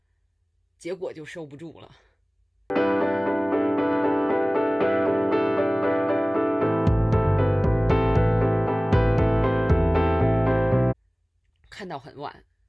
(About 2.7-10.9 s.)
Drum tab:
BD |--------|--------|oo-ooo--|oo-o----|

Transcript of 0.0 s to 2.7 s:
结果就收不住了，